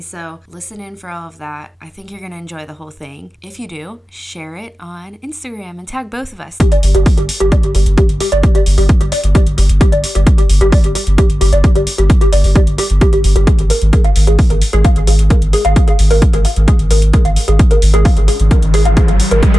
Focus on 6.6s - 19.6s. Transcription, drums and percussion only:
6.60 kick, closed hi-hat
6.72 closed hi-hat
6.83 open hi-hat
6.95 closed hi-hat
7.06 kick, open hi-hat
7.18 closed hi-hat
7.29 open hi-hat
7.40 closed hi-hat
7.52 kick, closed hi-hat
7.63 closed hi-hat
7.75 open hi-hat
7.86 closed hi-hat
7.98 kick, closed hi-hat
8.09 closed hi-hat
8.20 open hi-hat
8.32 closed hi-hat
8.43 kick, closed hi-hat
8.55 closed hi-hat
8.66 open hi-hat
8.78 open hi-hat
8.89 kick, closed hi-hat
9.01 closed hi-hat
9.12 open hi-hat
9.24 closed hi-hat
9.35 kick, closed hi-hat
9.47 closed hi-hat
9.58 open hi-hat
9.69 closed hi-hat
9.81 kick, closed hi-hat
9.92 closed hi-hat
10.04 open hi-hat
10.15 closed hi-hat
10.27 kick, closed hi-hat
10.38 closed hi-hat
10.50 open hi-hat
10.61 closed hi-hat
10.72 kick, open hi-hat
10.84 closed hi-hat
10.95 open hi-hat
11.07 closed hi-hat
11.18 kick, closed hi-hat
11.30 closed hi-hat
11.41 open hi-hat
11.53 closed hi-hat
11.64 kick, closed hi-hat
11.75 closed hi-hat
11.87 open hi-hat
11.98 closed hi-hat
12.10 kick, closed hi-hat
12.21 closed hi-hat
12.33 open hi-hat
12.44 open hi-hat
12.56 kick, closed hi-hat
12.67 closed hi-hat
12.78 open hi-hat
12.90 closed hi-hat
13.01 kick, closed hi-hat
13.13 closed hi-hat
13.24 open hi-hat
13.36 closed hi-hat
13.47 kick, closed hi-hat
13.59 closed hi-hat
13.70 open hi-hat
13.82 closed hi-hat
13.93 kick, closed hi-hat
14.04 closed hi-hat
14.16 open hi-hat
14.27 closed hi-hat
14.39 kick, open hi-hat
14.50 closed hi-hat
14.62 open hi-hat
14.73 closed hi-hat
14.84 kick, closed hi-hat
14.96 closed hi-hat
15.07 open hi-hat
15.19 closed hi-hat
15.30 kick, closed hi-hat
15.42 closed hi-hat
15.53 open hi-hat
15.65 closed hi-hat
15.76 kick, closed hi-hat
15.88 closed hi-hat
15.99 open hi-hat
16.11 open hi-hat
16.22 kick, closed hi-hat
16.33 closed hi-hat
16.45 open hi-hat
16.56 closed hi-hat
16.68 kick, closed hi-hat
16.79 closed hi-hat
16.91 open hi-hat
17.02 closed hi-hat
17.13 kick, closed hi-hat
17.25 closed hi-hat
17.36 open hi-hat
17.48 closed hi-hat
17.59 kick, closed hi-hat
17.71 closed hi-hat
17.82 open hi-hat
17.94 closed hi-hat
18.05 kick, open hi-hat
18.17 closed hi-hat
18.28 open hi-hat
18.40 closed hi-hat
18.51 kick, closed hi-hat
18.62 closed hi-hat
18.74 open hi-hat
18.85 closed hi-hat
18.97 kick, closed hi-hat
19.08 closed hi-hat
19.20 open hi-hat
19.31 closed hi-hat
19.43 kick, closed hi-hat
19.54 closed hi-hat

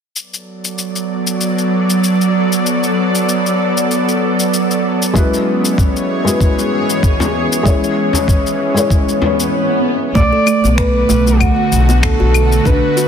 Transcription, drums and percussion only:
0.16 shaker
0.34 shaker
0.65 shaker
0.78 shaker
0.96 shaker
1.27 shaker
1.41 shaker
1.58 shaker
1.90 shaker
2.04 shaker
2.21 shaker
2.52 shaker
2.66 shaker
2.84 shaker
3.15 shaker
3.29 shaker
3.46 shaker
3.77 shaker
3.91 shaker
4.09 shaker
4.40 shaker
4.54 shaker
4.71 shaker
5.02 shaker
5.16 kick, shaker
5.34 shaker
5.65 shaker
5.78 kick, shaker
5.96 shaker
6.28 shaker
6.41 kick, shaker
6.59 shaker
6.90 shaker
7.03 kick, shaker
7.20 frame drum, shaker
7.53 shaker
7.66 kick, shaker
7.84 shaker
8.13 frame drum, shaker
8.28 kick, shaker
8.47 shaker
8.77 shaker
8.90 kick, shaker
9.09 shaker
9.22 frame drum
9.40 shaker
10.15 kick, shaker
10.47 claves, shaker
10.65 shaker
10.78 finger snap, kick, shaker
11.10 shaker
11.27 shaker
11.40 kick, claves, shaker
11.72 shaker
11.90 shaker
12.03 finger snap, kick, shaker
12.34 claves, shaker
12.52 shaker
12.66 kick, shaker
12.97 shaker

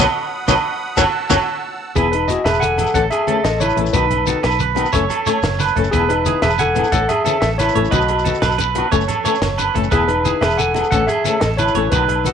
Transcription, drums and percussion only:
0.48 kick, snare, high conga, low agogo, shekere
0.97 kick, snare, high conga, low agogo, shekere
1.30 kick, snare, high conga, low agogo, shekere
1.96 kick, closed hi-hat, high conga, low agogo, shekere
2.13 closed hi-hat, low agogo
2.28 closed hi-hat, high conga, shekere
2.46 snare, closed hi-hat, low conga, low agogo
2.54 shekere
2.62 closed hi-hat, high conga, shekere
2.78 closed hi-hat, low conga, low agogo, shekere
2.87 shekere
2.94 kick, closed hi-hat, high conga, shekere
3.03 low conga
3.11 closed hi-hat, low conga, low agogo, shekere
3.27 closed hi-hat, high conga, low agogo
3.44 snare, closed hi-hat, low conga, shekere
3.60 closed hi-hat, high conga, low agogo, shekere
3.69 low conga, shekere
3.77 closed hi-hat, low conga
3.86 shekere
3.93 kick, closed hi-hat, high conga, low agogo, shekere
4.11 closed hi-hat, low conga, low agogo
4.26 closed hi-hat, high conga, shekere
4.43 snare, closed hi-hat, low conga, low agogo
4.51 low conga, shekere
4.59 closed hi-hat, high conga, shekere
4.76 closed hi-hat, low conga, low agogo, shekere
4.85 shekere
4.93 kick, closed hi-hat, high conga, shekere
5.02 low conga
5.10 closed hi-hat, low conga, low agogo, shekere
5.26 closed hi-hat, high conga, low agogo, shekere
5.42 snare, closed hi-hat, low conga, shekere
5.59 snare, closed hi-hat, high conga, low agogo, shekere
5.68 low conga, shekere
5.76 kick, closed hi-hat, low conga
5.84 shekere
5.93 kick, closed hi-hat, high conga, low agogo, shekere
6.09 closed hi-hat, low conga, low agogo
6.25 closed hi-hat, high conga, shekere
6.42 snare, closed hi-hat, low conga, low agogo
6.50 low conga, shekere
6.58 closed hi-hat, high conga, shekere
6.75 closed hi-hat, low conga, low agogo, shekere
6.84 shekere
6.92 kick, closed hi-hat, high conga, shekere
7.02 low conga
7.09 closed hi-hat, low conga, low agogo, shekere
7.26 closed hi-hat, high conga, low agogo, shekere
7.42 snare, closed hi-hat, low conga, shekere
7.59 snare, closed hi-hat, high conga, low agogo, shekere
7.69 low conga, shekere
7.75 closed hi-hat, low conga
7.85 shekere
7.92 kick, closed hi-hat, high conga, low agogo, shekere
8.01 low conga, shekere
8.08 closed hi-hat, low conga, low agogo
8.19 shekere
8.25 closed hi-hat, high conga, shekere
8.34 shekere
8.42 snare, closed hi-hat, low conga, low agogo, shekere
8.51 shekere
8.59 closed hi-hat, high conga, shekere
8.75 closed hi-hat, low conga, low agogo
8.92 kick, closed hi-hat, high conga, shekere
9.01 shekere
9.09 closed hi-hat, low conga, low agogo, shekere
9.17 low conga
9.25 closed hi-hat, high conga, low conga, low agogo, shekere
9.34 low conga, shekere
9.42 snare, closed hi-hat, low conga, shekere
9.58 closed hi-hat, high conga, low agogo, shekere
9.68 low conga
9.75 kick, closed hi-hat, low conga
9.84 shekere
9.91 kick, closed hi-hat, high conga, low agogo, shekere
10.08 closed hi-hat, low conga, low agogo
10.25 closed hi-hat, high conga, shekere
10.41 snare, closed hi-hat, low conga, low agogo
10.50 low conga, shekere
10.59 closed hi-hat, high conga, shekere
10.74 closed hi-hat, low conga, low agogo, shekere
10.84 shekere
10.92 kick, closed hi-hat, high conga, shekere
11.00 low conga
11.08 closed hi-hat, low conga, low agogo, shekere
11.24 closed hi-hat, high conga, low agogo, shekere
11.41 snare, closed hi-hat, low conga, shekere
11.58 closed hi-hat, high conga, low agogo, shekere
11.67 low conga, shekere
11.74 closed hi-hat, low conga
11.92 kick, closed hi-hat, high conga, low agogo, shekere
12.08 closed hi-hat, low conga, low agogo
12.25 closed hi-hat, high conga, shekere

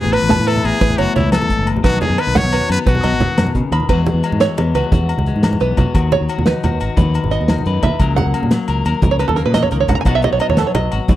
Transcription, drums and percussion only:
0.13 closed hi-hat, low agogo
0.29 snare, closed hi-hat, high conga, low conga
0.47 closed hi-hat, low conga, low agogo
0.56 low conga
0.64 closed hi-hat, low agogo
0.81 kick, closed hi-hat, high conga
0.90 low conga
0.98 closed hi-hat, low agogo
1.16 snare, closed hi-hat, low conga
1.32 snare, closed hi-hat, high conga, low agogo
1.42 low conga
1.50 kick, closed hi-hat
1.67 closed hi-hat, low agogo
1.77 low conga
1.84 kick, closed hi-hat, high conga, low agogo
2.01 closed hi-hat, low conga
2.10 low conga
2.18 closed hi-hat, low conga, low agogo
2.35 snare, closed hi-hat, high conga, low conga
2.44 low conga
2.52 closed hi-hat, low conga, low agogo
2.61 low conga
2.69 closed hi-hat, low conga, low agogo
2.86 kick, closed hi-hat, high conga
2.95 low conga
3.03 closed hi-hat, low agogo
3.12 low conga
3.20 closed hi-hat, low conga
3.38 snare, closed hi-hat, high conga, low agogo
3.47 low conga
3.55 kick, closed hi-hat, low conga
3.72 closed hi-hat, low conga, low agogo
3.80 low conga
3.89 kick, crash, high conga, low conga, low agogo
4.06 closed hi-hat, low conga
4.23 closed hi-hat, low agogo
4.32 low conga
4.40 snare, closed hi-hat, high conga
4.57 closed hi-hat, low conga, low agogo
4.67 low conga
4.75 closed hi-hat, low agogo
4.84 low conga
4.92 kick, closed hi-hat, high conga, low conga
5.01 low conga
5.09 closed hi-hat, low agogo
5.18 low conga
5.26 closed hi-hat, low conga
5.36 low conga
5.43 snare, closed hi-hat, high conga, low conga, low agogo
5.53 low conga
5.60 closed hi-hat, low conga
5.77 kick, closed hi-hat, low conga, low agogo
5.94 kick, closed hi-hat, high conga, low conga, low agogo
6.12 closed hi-hat, low conga
6.29 closed hi-hat, low agogo
6.39 low conga
6.46 snare, closed hi-hat, high conga
6.63 closed hi-hat, low conga, low agogo
6.72 low conga
6.80 snare, closed hi-hat, low agogo
6.90 low conga
6.97 kick, closed hi-hat, high conga, low conga
7.07 low conga
7.14 closed hi-hat, low agogo
7.24 low conga
7.31 closed hi-hat, low conga
7.41 low conga
7.48 snare, closed hi-hat, high conga, low conga, low agogo
7.58 low conga
7.66 closed hi-hat, low conga
7.82 kick, closed hi-hat, low conga, low agogo
8.00 kick, closed hi-hat, high conga, low conga, low agogo
8.17 closed hi-hat, low conga
8.34 closed hi-hat, low agogo
8.43 low conga
8.51 snare, closed hi-hat, high conga
8.68 closed hi-hat, low agogo
8.77 low conga
8.85 snare, closed hi-hat, low agogo
8.95 low conga
9.02 kick, closed hi-hat, high conga, low conga
9.12 low conga
9.19 closed hi-hat, low agogo
9.29 low conga
9.37 closed hi-hat
9.46 low conga
9.54 snare, closed hi-hat, high conga, low conga, low agogo
9.64 low conga
9.71 closed hi-hat, low conga
9.88 kick, closed hi-hat, low conga, low agogo
10.05 kick, closed hi-hat, high conga, low agogo
10.22 closed hi-hat, low conga
10.39 closed hi-hat, low agogo
10.50 low conga
10.57 snare, closed hi-hat, high conga, low conga
10.75 closed hi-hat, low conga, low agogo
10.83 low conga
10.92 snare, closed hi-hat, low agogo
11.08 kick, closed hi-hat, high conga, low conga

